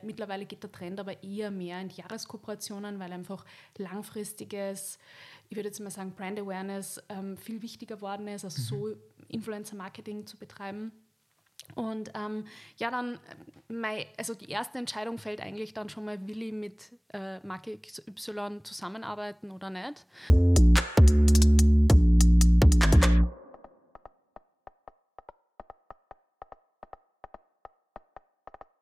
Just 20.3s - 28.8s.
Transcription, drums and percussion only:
20.56 closed hi-hat
20.77 clap, closed hi-hat
20.97 kick
21.08 closed hi-hat
21.28 closed hi-hat
21.35 closed hi-hat
21.42 closed hi-hat
21.59 closed hi-hat
21.90 kick, closed hi-hat
22.21 closed hi-hat
22.41 closed hi-hat
22.62 kick
22.72 closed hi-hat
22.82 clap
22.92 kick, closed hi-hat
23.03 cross-stick, clap, closed hi-hat
23.23 closed hi-hat
23.54 closed hi-hat
23.64 closed hi-hat
23.95 closed hi-hat
24.05 closed hi-hat
24.36 closed hi-hat
24.67 closed hi-hat
24.88 closed hi-hat
25.18 closed hi-hat
25.29 closed hi-hat
25.60 closed hi-hat
25.70 closed hi-hat
25.90 closed hi-hat
26.11 closed hi-hat
26.42 closed hi-hat
26.52 closed hi-hat
26.83 closed hi-hat
26.93 closed hi-hat
27.24 closed hi-hat
27.34 closed hi-hat
27.65 closed hi-hat
27.96 closed hi-hat
28.16 closed hi-hat
28.47 closed hi-hat
28.54 closed hi-hat
28.61 closed hi-hat

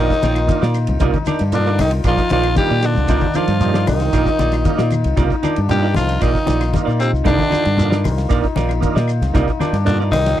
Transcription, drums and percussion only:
0.10 kick, snare, shekere
0.22 snare, ride bell, high conga, shekere
0.35 ride bell, claves, shekere
0.49 kick, ride bell, high conga, shekere
0.62 snare, shekere
0.74 snare, ride bell, claves, shekere
0.87 ride bell, low conga, shekere
1.00 kick, ride bell, low conga, shekere
1.13 kick, high conga, shekere
1.26 snare, ride bell, high conga, claves, shekere
1.39 snare, ride bell, shekere
1.52 ride bell, low conga, shekere
1.67 shekere
1.78 open hi-hat, high conga, claves, shekere
1.91 ride bell, shekere
2.04 kick, ride bell, claves, shekere
2.17 kick, snare, shekere
2.29 snare, ride bell, high conga, shekere
2.43 ride bell, claves, shekere
2.56 kick, snare, ride bell, high conga, shekere
2.70 shekere
2.82 snare, ride bell, claves, shekere
2.95 low conga, shekere
3.07 kick, ride bell, low conga, shekere
3.21 kick, high conga, shekere
3.34 snare, ride bell, high conga, claves, shekere
3.48 snare, ride bell, shekere
3.61 ride bell, low conga, shekere
3.74 snare, shekere
3.87 open hi-hat, high conga, claves, shekere
4.00 snare, ride bell, shekere
4.13 kick, snare, ride bell, claves, shekere
4.26 kick, snare, shekere
4.39 ride bell, high conga, shekere
4.52 snare, ride bell, claves, shekere
4.65 kick, ride bell, high conga, shekere
4.79 snare, shekere
4.90 ride bell, high conga, claves, shekere
5.04 ride bell, shekere
5.17 kick, snare, ride bell, low conga, shekere
5.30 kick, shekere
5.43 ride bell, high conga, claves, shekere
5.56 ride bell, shekere
5.69 ride bell, low conga, shekere
5.84 shekere
5.94 snare, open hi-hat, high conga, claves, shekere
6.09 ride bell, shekere
6.21 kick, ride bell, claves, shekere
6.35 kick, shekere
6.47 snare, ride bell, high conga, shekere
6.61 snare, ride bell, claves, shekere
6.73 kick, snare, ride bell, high conga, shekere
6.89 shekere
6.99 ride bell, claves, shekere
7.15 shekere
7.25 kick, ride bell, low conga, shekere
7.38 kick, high conga, shekere
7.51 snare, ride bell, high conga, claves, shekere
7.65 ride bell, shekere
7.77 ride bell, low conga, shekere
7.92 snare, shekere
8.04 open hi-hat, high conga, claves, shekere
8.18 snare, ride bell, shekere
8.30 kick, snare, ride bell, claves, shekere
8.44 kick, shekere
8.56 snare, ride bell, high conga, shekere
8.69 ride bell, claves, shekere
8.82 kick, ride bell, high conga, shekere
8.96 snare, shekere
9.08 ride bell, claves, shekere
9.22 snare, ride bell, low conga, shekere
9.35 kick, snare, ride bell, low conga, shekere
9.48 kick, shekere
9.60 snare, ride bell, high conga, claves, shekere
9.74 snare, ride bell, shekere
9.87 ride bell, low conga, shekere
10.01 shekere
10.12 open hi-hat, high conga, claves, shekere
10.26 snare, ride bell, shekere

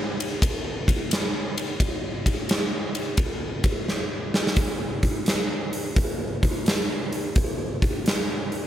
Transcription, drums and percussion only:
0.20 ride
0.42 kick, ride
0.88 kick, ride
1.11 snare, ride
1.58 ride
1.80 kick, ride
2.26 kick, ride
2.49 snare, ride
2.95 ride
3.17 kick, ride
3.64 kick, ride
3.88 snare
4.34 snare
4.47 snare
4.56 kick, open hi-hat
5.03 kick, open hi-hat
5.26 snare, open hi-hat
5.73 open hi-hat
5.96 kick, open hi-hat
6.43 kick, open hi-hat
6.66 snare, open hi-hat
7.13 open hi-hat
7.36 kick, open hi-hat
7.82 kick, open hi-hat
8.06 snare, open hi-hat
8.52 open hi-hat

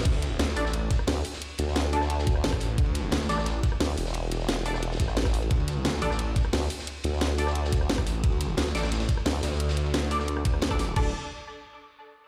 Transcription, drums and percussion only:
0.01 snare, ride
0.05 kick, closed hi-hat, ride, crash
0.14 ride
0.22 snare, closed hi-hat, ride
0.39 snare, closed hi-hat, ride
0.48 snare
0.56 open hi-hat, ride
0.65 cross-stick, snare
0.73 closed hi-hat, ride
0.91 kick, snare, closed hi-hat, ride
0.99 cross-stick
1.07 snare, closed hi-hat, open hi-hat
1.16 ride
1.24 open hi-hat, ride
1.33 snare
1.42 closed hi-hat, ride
1.58 snare, closed hi-hat, ride
1.68 snare
1.75 snare, closed hi-hat, ride
1.84 snare
1.93 open hi-hat, ride
2.01 cross-stick, snare
2.10 closed hi-hat, ride
2.19 snare
2.26 kick, snare, closed hi-hat, ride
2.35 cross-stick
2.44 snare, closed hi-hat, ride
2.53 kick, cross-stick
2.60 snare, open hi-hat, ride
2.78 kick, closed hi-hat, ride
2.86 ride
2.95 snare, closed hi-hat, ride
3.12 snare, closed hi-hat, ride
3.20 snare
3.29 snare, open hi-hat, ride
3.38 cross-stick, snare
3.45 snare, closed hi-hat, ride
3.63 kick, snare, closed hi-hat, ride
3.72 cross-stick
3.80 snare, closed hi-hat, open hi-hat
3.88 ride
3.98 open hi-hat, ride
4.06 snare
4.14 closed hi-hat, ride
4.31 snare, closed hi-hat, ride
4.40 snare
4.49 snare, closed hi-hat, ride
4.57 snare
4.66 open hi-hat, ride
4.74 cross-stick, snare
4.82 closed hi-hat, ride
4.91 snare
5.00 kick, snare, closed hi-hat, ride
5.08 cross-stick, snare
5.16 snare, closed hi-hat, ride
5.25 kick, cross-stick, snare, ride
5.34 snare, open hi-hat
5.42 ride
5.50 kick, closed hi-hat, ride
5.60 ride
5.68 snare, closed hi-hat, ride
5.85 snare, closed hi-hat, ride
5.94 snare
6.02 open hi-hat, ride
6.11 cross-stick, snare
6.19 closed hi-hat, ride
6.36 kick, snare, closed hi-hat, ride
6.45 cross-stick
6.53 snare, closed hi-hat, open hi-hat
6.61 ride
6.70 open hi-hat, ride
6.79 snare
6.87 closed hi-hat, ride
7.04 snare, closed hi-hat, ride
7.13 snare
7.21 snare, closed hi-hat, ride
7.29 snare
7.38 open hi-hat, ride
7.47 cross-stick, snare
7.55 closed hi-hat, ride
7.65 snare
7.72 kick, snare, closed hi-hat, ride
7.81 cross-stick
7.89 snare, closed hi-hat, ride
7.98 kick, cross-stick
8.07 snare, open hi-hat, ride
8.24 kick, closed hi-hat, ride
8.32 ride
8.41 snare, closed hi-hat, ride
8.57 snare, closed hi-hat, ride
8.66 snare
8.75 snare, open hi-hat, ride
8.83 cross-stick, snare, ride
8.92 snare, closed hi-hat, ride
9.00 snare, ride
9.09 kick, snare, closed hi-hat, ride
9.17 cross-stick
9.26 snare, closed hi-hat, open hi-hat
9.34 ride
9.43 snare, open hi-hat, ride
9.52 snare
9.60 closed hi-hat, ride
9.69 snare, ride
9.77 snare, closed hi-hat
9.86 ride
9.94 snare, closed hi-hat, ride
10.02 snare
10.11 open hi-hat, ride
10.19 cross-stick, snare
10.28 closed hi-hat
10.37 cross-stick
10.45 kick, closed hi-hat, ride
10.54 cross-stick
10.61 snare, closed hi-hat, ride
10.71 kick, cross-stick
10.79 snare, open hi-hat, ride
10.96 kick, crash

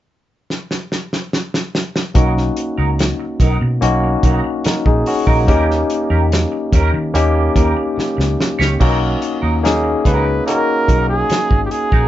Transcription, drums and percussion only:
0.50 snare
0.71 snare
0.92 snare
1.13 snare
1.33 snare
1.54 snare
1.75 snare
1.96 snare
2.15 kick, closed hi-hat
2.37 snare
2.57 closed hi-hat
2.99 snare, closed hi-hat
3.40 kick, closed hi-hat
3.82 closed hi-hat
4.23 kick, closed hi-hat
4.64 snare, closed hi-hat
4.86 kick
5.06 open hi-hat
5.27 kick
5.48 kick, closed hi-hat
5.71 snare
5.90 closed hi-hat
6.32 snare, closed hi-hat
6.73 kick, closed hi-hat
7.15 closed hi-hat
7.56 kick, closed hi-hat
7.99 snare
8.20 snare
8.41 snare
8.61 snare
8.81 kick, crash
9.22 closed hi-hat
9.65 snare, closed hi-hat
10.05 kick, closed hi-hat
10.48 closed hi-hat
10.88 kick, closed hi-hat
11.30 snare, closed hi-hat
11.51 kick
11.71 closed hi-hat
11.92 kick

